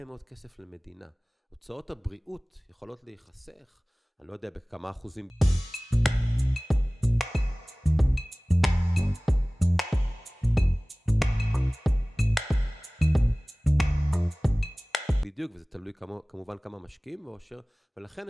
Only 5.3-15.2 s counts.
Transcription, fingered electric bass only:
5.42 5.55 F1 medium
5.92 6.39 A#1 loud
6.39 6.52 C2 medium
7.03 7.16 A#1 medium
7.86 7.96 D#2 medium
7.99 8.13 C2 loud
8.50 8.98 F2 medium
8.97 9.10 G1 loud
9.61 9.74 F2 medium
10.43 10.54 A#1 medium
10.57 10.71 F1 loud
11.08 11.54 A1 loud
11.54 11.67 C2 medium
12.19 12.32 A1 loud
13.01 13.12 D#2 medium
13.15 13.29 A#1 loud
13.66 14.13 D2 loud
14.13 14.26 F2 medium
14.45 14.58 G#1 medium

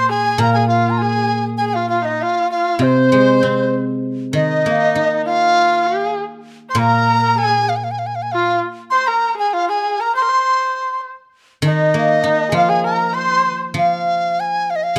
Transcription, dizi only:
0.10 0.41 G#5 medium
0.39 0.53 A#5 medium
0.54 0.68 G#5 medium
0.69 0.92 F5 medium
0.90 0.99 A#5 medium
0.98 1.44 G#5 medium
1.57 1.68 G#5 medium
1.69 1.75 G#5 medium
1.74 1.89 F5 medium
1.89 2.07 F5 medium
2.05 2.23 D#5 medium
2.22 2.51 F5 medium
2.51 2.84 F5 medium
2.82 3.74 C5 medium
4.35 5.22 D#5 medium
5.26 6.12 F5 loud
6.70 6.80 C6 medium
6.79 7.40 A#5 loud
7.38 7.70 G#5 medium
7.69 7.78 F5 medium
7.76 7.85 G#5 medium
7.84 7.93 F5 medium
7.91 8.00 G#5 medium
7.99 8.08 F5 medium
8.07 8.17 G#5 medium
8.15 8.24 F5 medium
8.22 8.33 G#5 medium
8.32 8.60 F5 medium
8.90 9.08 C6 medium
9.07 9.37 A#5 medium
9.39 9.50 G#5 medium
9.50 9.68 F5 medium
9.50 9.55 G#5 medium
9.69 10.03 G#5 medium
10.01 10.15 A#5 medium
10.16 11.01 C6 medium
11.67 12.56 D#5 medium
12.54 12.71 F5 medium
12.70 12.84 G#5 medium
12.85 13.16 A#5 medium
13.15 13.61 C6 medium
13.78 14.42 F5 medium
14.40 14.72 G#5 medium
14.70 14.77 F5 medium
14.76 14.85 D#5 medium
14.83 14.99 F5 medium

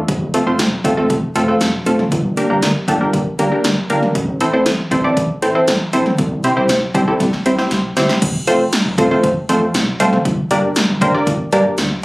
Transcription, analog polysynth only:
0.34 0.43 A3 medium
0.34 0.43 C4 medium
0.34 0.43 F4 medium
0.34 0.43 A4 medium
0.47 0.64 A3 medium
0.47 0.64 C4 medium
0.47 0.64 F4 medium
0.47 0.64 C5 medium
0.85 0.94 A3 medium
0.85 0.94 C4 medium
0.85 0.94 F4 medium
0.85 0.94 A4 loud
0.97 1.15 A3 medium
0.97 1.15 C4 medium
0.97 1.15 F4 medium
0.97 1.15 A4 medium
1.35 1.44 A3 medium
1.35 1.44 C4 medium
1.35 1.44 F4 medium
1.35 1.44 A4 loud
1.48 1.66 A3 medium
1.48 1.66 C4 medium
1.48 1.66 F4 medium
1.48 1.66 A4 medium
1.86 2.04 A3 medium
1.86 2.04 C4 medium
1.86 2.04 F4 medium
1.86 2.04 A4 loud
2.37 2.46 A#3 medium
2.37 2.46 D4 medium
2.37 2.46 G4 medium
2.37 2.46 A#4 medium
2.50 2.68 A#3 medium
2.50 2.68 D4 medium
2.50 2.68 G4 medium
2.50 2.68 A#4 medium
2.88 2.97 A#3 medium
2.88 2.97 D4 medium
2.88 2.97 G4 medium
2.88 2.97 A4 loud
3.01 3.18 A#3 medium
3.01 3.18 D4 medium
3.01 3.18 G4 medium
3.01 3.18 A#4 medium
3.39 3.48 A#3 medium
3.39 3.48 D4 medium
3.39 3.48 G4 medium
3.39 3.48 A#4 medium
3.52 3.69 A#3 medium
3.52 3.69 D4 medium
3.52 3.69 G4 medium
3.52 3.69 A#4 medium
3.90 4.07 A#3 medium
3.90 4.07 D4 medium
3.90 4.07 G4 medium
3.90 4.07 A#4 loud
4.41 4.50 C4 medium
4.41 4.50 E4 medium
4.41 4.49 A4 medium
4.41 4.50 C5 medium
4.53 4.71 C4 medium
4.53 4.71 E4 medium
4.53 4.71 A4 medium
4.53 4.71 C5 medium
4.91 5.00 C4 medium
4.91 5.00 E4 medium
4.91 5.00 A4 medium
4.91 5.00 C5 loud
5.04 5.22 C4 medium
5.04 5.22 E4 medium
5.04 5.22 A4 medium
5.04 5.22 D5 medium
5.42 5.51 C4 medium
5.42 5.51 E4 medium
5.42 5.51 A4 medium
5.42 5.51 C5 loud
5.55 5.73 C4 medium
5.55 5.73 E4 medium
5.55 5.73 A4 medium
5.55 5.73 C5 medium
5.93 6.11 C4 medium
5.93 6.11 E4 medium
5.93 6.11 A4 medium
5.93 6.11 C5 loud
6.44 6.53 C4 medium
6.44 6.53 E4 medium
6.44 6.53 G4 medium
6.44 6.53 C5 medium
6.57 6.74 C4 medium
6.57 6.74 E4 medium
6.57 6.74 G4 medium
6.57 6.74 C5 medium
6.95 7.04 C4 medium
6.95 7.04 E4 medium
6.95 7.04 G4 medium
6.95 7.04 C5 loud
7.08 7.25 C4 medium
7.08 7.25 E4 medium
7.08 7.25 G4 medium
7.08 7.25 A4 medium
7.46 7.55 C4 medium
7.46 7.55 E4 medium
7.46 7.55 G4 medium
7.46 7.55 C5 medium
7.58 7.76 C4 medium
7.58 7.76 E4 medium
7.58 7.76 G4 medium
7.58 7.76 C5 medium
7.97 8.14 C4 medium
7.97 8.14 E4 medium
7.97 8.14 G4 medium
7.97 8.14 C5 loud
8.47 8.65 A3 medium
8.47 8.65 C4 medium
8.47 8.65 F4 medium
8.47 8.65 A4 medium
8.47 8.65 C5 loud
8.98 9.07 A3 medium
8.98 9.07 C4 medium
8.98 9.07 F4 medium
8.98 9.07 A4 medium
8.98 9.07 C5 loud
9.11 9.29 A3 medium
9.11 9.29 C4 medium
9.11 9.29 F4 medium
9.11 9.29 A4 medium
9.11 9.29 C5 medium
9.49 9.67 A3 medium
9.49 9.67 C4 medium
9.49 9.67 F4 medium
9.49 9.67 A4 medium
9.49 9.67 C5 loud
10.00 10.18 A3 loud
10.00 10.18 C4 medium
10.00 10.18 F4 medium
10.00 10.18 A4 medium
10.00 10.18 C5 loud
10.51 10.68 A#3 medium
10.51 10.68 D4 medium
10.51 10.68 G4 medium
10.51 10.68 A#4 medium
10.51 10.68 D5 loud
11.02 11.11 A#3 medium
11.02 11.11 D4 medium
11.02 11.11 G4 medium
11.02 11.10 A#4 medium
11.02 11.10 C5 loud
11.14 11.32 A#3 medium
11.14 11.32 D4 medium
11.14 11.32 G4 medium
11.14 11.32 A#4 medium
11.14 11.32 D5 medium
11.53 11.70 A#3 medium
11.53 11.70 D4 medium
11.53 11.70 G4 medium
11.53 11.70 A#4 medium
11.53 11.70 D5 loud

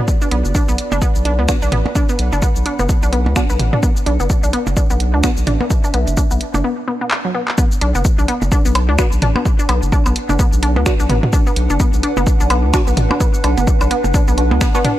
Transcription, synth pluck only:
0.22 0.28 D4 medium
0.31 0.37 B3 medium
0.55 0.63 D4 medium
0.68 0.72 B3 medium
0.92 0.98 D4 medium
1.02 1.07 B3 medium
1.25 1.33 D4 medium
1.39 1.43 B3 medium
1.62 1.68 D4 medium
1.72 1.77 B3 medium
1.95 2.04 D4 medium
2.09 2.13 B3 medium
2.32 2.38 D4 medium
2.42 2.48 B3 medium
2.66 2.74 D4 medium
2.79 2.83 B3 medium
3.03 3.09 D4 medium
3.13 3.18 B3 medium
3.36 3.44 D4 medium
3.50 3.54 B3 medium
3.73 3.79 D4 medium
3.83 3.88 B3 medium
4.06 4.15 D4 medium
4.20 4.24 B3 medium
4.43 4.49 D4 medium
4.53 4.59 B3 medium
4.77 4.85 D4 medium
4.90 4.94 B3 medium
5.14 5.20 D4 medium
5.24 5.29 B3 medium
5.47 5.55 D4 medium
5.61 5.65 B3 medium
5.84 5.90 D4 medium
5.94 5.99 B3 medium
6.17 6.26 D4 medium
6.31 6.35 B3 medium
6.54 6.60 D4 medium
6.64 6.70 B3 medium
6.88 6.91 B3 medium
7.01 7.05 B3 medium
7.25 7.29 F#3 medium
7.35 7.38 B3 medium
7.58 7.63 B3 medium
7.81 7.90 D4 medium
7.95 7.99 B3 medium
8.18 8.24 D4 medium
8.28 8.34 B3 medium
8.52 8.60 D4 medium
8.65 8.69 B3 medium
8.89 8.95 D4 medium
8.99 9.04 B3 medium
9.22 9.30 D4 medium
9.36 9.40 B3 medium
9.59 9.65 D4 medium
9.69 9.74 B3 medium
9.92 10.01 D4 medium
10.06 10.10 B3 medium
10.29 10.35 D4 medium
10.39 10.45 B3 medium
10.63 10.71 D4 medium
10.76 10.80 B3 medium
11.00 11.06 D4 medium
11.10 11.15 B3 medium
11.33 11.41 D4 medium
11.47 11.51 B3 medium
11.70 11.76 D4 medium
11.80 11.85 B3 medium
12.03 12.11 D4 medium
12.17 12.21 B3 medium
12.40 12.46 D4 medium
12.50 12.56 B3 medium
12.74 12.82 D4 medium
12.87 12.91 B3 medium
13.11 13.17 D4 medium
13.20 13.26 B3 medium
13.44 13.52 D4 medium
13.58 13.61 B3 medium
13.81 13.87 D4 medium
13.91 13.96 B3 medium
14.14 14.22 D4 medium
14.28 14.32 B3 medium
14.51 14.57 B3 medium
14.61 14.67 B3 medium
14.75 14.79 B3 loud
14.85 14.90 D4 medium

